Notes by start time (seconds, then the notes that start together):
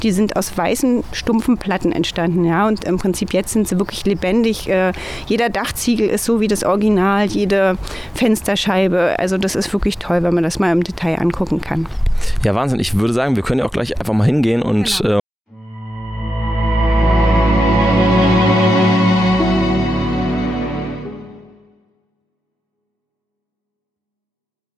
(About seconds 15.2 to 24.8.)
15.49 A1 A2 B5
16.15 E3
16.78 F#3
17.00 C#4 F#4
18.83 A1
19.34 B3
19.39 E4
19.51 D3
21.05 G#3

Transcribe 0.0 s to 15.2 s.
Die sind aus weißen, stumpfen Platten entstanden. Ja, und im Prinzip jetzt sind sie wirklich lebendig. Äh, jeder Dachziegel ist so wie das Original, jede Fensterscheibe. Also das ist wirklich toll, wenn man das mal im im Detail angucken kann. Ja, Wahnsinn. Ich würde sagen, wir können ja auch gleich einfach mal hingehen und genau.